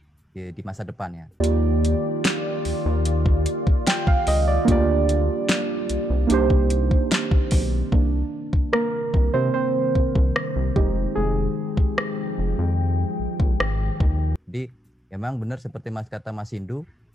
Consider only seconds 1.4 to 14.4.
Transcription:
<<
  \new Staff \with { instrumentName = "Synth keys" } { \time 4/4 \key c \minor \tempo 4 = 74 << { r2. g''16 f''16 ees''16 d''16~ | d''16 r2. r8. | r4 <bes bes'>8. <c' c''>16 <c' c''>2 | <aes aes'>2.~ <aes aes'>8 r8 | } \\ { <bes ees' f' g' d''>2.~ <bes ees' f' g' d''>8 r8 | <bes d' f' g' d''>2 <bes d' ees' g' c''>2 | <ees bes d'>2.~ <ees bes d'>8 <aes ees' g'>8~ | <aes ees' g'>2.~ <aes ees' g'>8 r8 | } >> }
  \new Staff \with { instrumentName = "Ambient pad" } { \time 4/4 \key c \minor <ees f' g' d''>1 | <g bes>2 <ees c' d''>2 | <c ees g bes>2.~ <c ees g bes>8 <f aes g''>8~ | <f aes g''>2.~ <f aes g''>8 <ees d' f'>8 | }
  \new Staff \with { instrumentName = "Analog synth bass" } { \clef bass \time 4/4 \key c \minor ees,4 r8 ees,16 ees,4 r8. des,8 | d,4 r8 c,16 c,16 c,4 r8 b,,8 | c,8 r4 c,16 c16 r8 c,16 c,16 r16 c,16 f,,8 | f,,8 r4 f,,16 f,8. bes,,16 bes,,16 aes,,8 ees,8 | }
  \new DrumStaff \with { instrumentName = "Drums" } \drummode { \time 4/4 hh8 hh8 <hh sn>8 hho8 hh16 bd16 hh16 bd16 <hh sn>16 bd16 hho8 | <hh bd>8 hh8 <hh sn>8 hh8 hh16 bd16 hh16 bd16 <hh sn>16 bd16 <hho bd>8 | bd8. bd16 ss8 bd8 r8 bd16 bd16 ss8 bd8 | r8. bd16 ss4 r8. bd16 ss8 bd8 | }
>>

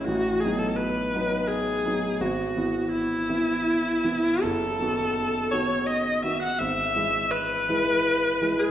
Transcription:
<<
  \new Staff \with { instrumentName = "Viola" } { \time 3/4 \key e \major \tempo 4 = 83 fis'8 gis'16 a'16 b'4 gis'4 | fis'4 e'2 | a'4. cis''8 dis''8 e''16 fis''16 | e''4 b'4.~ b'16 gis'16 | }
  \new Staff \with { instrumentName = "Grand piano" } { \time 3/4 \key e \major a,,8 <fis b dis'>4 <fis b dis'>4 <fis b dis'>8 | gis,,8 <e b e'>4 <e b e'>4 <e b e'>8 | fis,,8 <dis b fis'>4 <dis b fis'>4 <dis b fis'>8 | gis,,8 <e gis e'>4 <e gis e'>4 <e gis e'>8 | }
>>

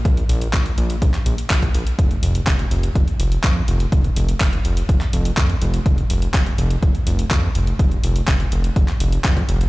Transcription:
<<
  \new Staff \with { instrumentName = "Analog synth bass" } { \clef bass \time 4/4 \key f \phrygian \tempo 4 = 124 bes,,8 bes,,8 bes,,8 bes,,8 bes,,8 bes,,8 bes,,8 bes,,8 | f,,8 f,,8 f,,8 f,,8 f,,8 f,,8 f,8 f,,8 | f,,8 f,,8 f,,8 f,,8 f,,8 f,,8 f,8 f,,8 | f,,8 f,,8 f,,8 f,,8 f,,8 f,,8 f,8 f,,8 |
f,,8 f,,8 f,,8 f,,8 f,,8 f,,8 f,8 f,,8 | }
  \new DrumStaff \with { instrumentName = "Drums" } \drummode { \time 4/4 <hh bd>16 hh16 hho16 hh16 <hc hh bd>16 hh16 hho16 hh16 <hh bd>16 <hc hh>16 hho16 hh16 <hc hh bd>16 <hh bd>16 hho16 hh16 | <hh bd>16 hh16 hho16 hh16 <hc hh bd>16 hh16 hho16 hh16 <hh bd>16 hh16 hho16 hh16 <hc hh bd>8 hho16 hh16 | <hh bd>16 hh16 hho16 hh16 <hc hh bd>16 hh16 hho16 hh16 <hh bd>16 <hc hh>16 hho16 hh16 <hc hh bd>16 hh16 hho16 hh16 | <hh bd>16 hh16 hho16 hh16 <hc hh bd>16 hh16 hho16 hh16 <hh bd>16 hh16 hho16 hh16 <hc hh bd>8 hho16 hh16 |
<hh bd>16 hh16 hho16 hh16 <hc hh bd>16 hh16 hho16 hh16 <hh bd>16 <hc hh>16 hho16 hh16 <hc hh bd>16 <hh bd>16 hho16 hh16 | }
>>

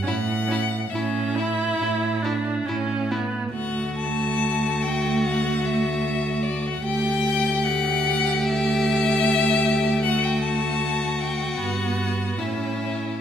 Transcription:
<<
  \new Staff \with { instrumentName = "Violin" } { \time 4/4 \key d \major \tempo 4 = 74 fis''4 e''2 r4 | fis''8 a''4 g''8 fis''8 e''4 d''16 fis''16 | g''4 fis''4 e''2 | fis''16 g''16 a''4 g''8 fis''4 e''4 | }
  \new Staff \with { instrumentName = "Violin" } { \time 4/4 \key d \major e'8 e'8 e'8 e'8 e'8 e'8 e'8 e'8 | fis'1 | g'1 | fis'2. e'4 | }
  \new Staff \with { instrumentName = "Viola" } { \time 4/4 \key d \major cis'8 cis'8 cis'8 e'4 d'8 cis'8 b8 | a1 | a1~ | a2 b4 cis'4 | }
  \new Staff \with { instrumentName = "Cello" } { \clef bass \time 4/4 \key d \major a,4 a,4 a,4 a,4 | d,1 | d,1~ | d,2 g,4 a,4 | }
>>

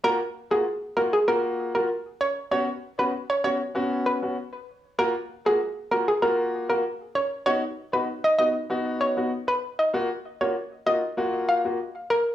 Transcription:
<<
  \new Staff \with { instrumentName = "Synth pluck" } { \time 4/4 \key fis \major \tempo 4 = 97 ais'16 r8 gis'16 r8 ais'16 gis'16 ais'16 r8 ais'16 r8 cis''16 r16 | cis''16 r8 b'16 r16 cis''16 cis''16 r8. b'16 r4 r16 | ais'16 r8 gis'16 r8 ais'16 gis'16 ais'16 r8 ais'16 r8 cis''16 r16 | cis''16 r8 b'16 r16 dis''16 dis''16 r8. cis''16 r8 b'16 r16 dis''16 |
r8. cis''8 r16 dis''8 r8 eis''16 r8. ais'16 r16 | }
  \new Staff \with { instrumentName = "Grand piano" } { \time 4/4 \key fis \major <ais eis' fis'>16 r8 <ais eis' fis'>16 r8 <ais eis' fis'>16 r16 <ais eis' fis'>8. <ais eis' fis'>16 r4 | <b cis' fis'>16 r8 <b cis' fis'>16 r8 <b cis' fis'>16 r16 <b cis' fis'>8. <b cis' fis'>16 r4 | <ais eis' fis'>16 r8 <ais eis' fis'>16 r8 <ais eis' fis'>16 r16 <ais eis' fis'>8. <ais eis' fis'>16 r4 | <b dis' fis'>16 r8 <b dis' fis'>16 r8 <b dis' fis'>16 r16 <b dis' fis'>8. <b dis' fis'>16 r4 |
<ais eis' fis'>16 r8 <ais eis' fis'>16 r8 <ais eis' fis'>16 r16 <ais eis' fis'>8. <ais eis' fis'>16 r4 | }
>>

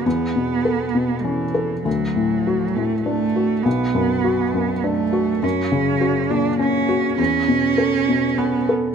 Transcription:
<<
  \new Staff \with { instrumentName = "Cello" } { \time 3/4 \key a \mixolydian \tempo 4 = 101 b2 e4 | fis4. a8 a4 | b2 a4 | cis'4. d'8 cis'4 |
cis'2 b8 r8 | }
  \new Staff \with { instrumentName = "Felt piano" } { \clef bass \time 3/4 \key a \mixolydian e,8 b,8 a'8 b,8 cis'8 a'8 | d,8 a,8 fis'8 a,8 d'8 fis'8 | b,,8 fis,8 fis'8 fis,8 d'8 fis'8 | fis,8 cis8 fis'8 ais,8 cis'8 fis'8 |
e,8 b,8 a'8 b,8 cis'8 a'8 | }
>>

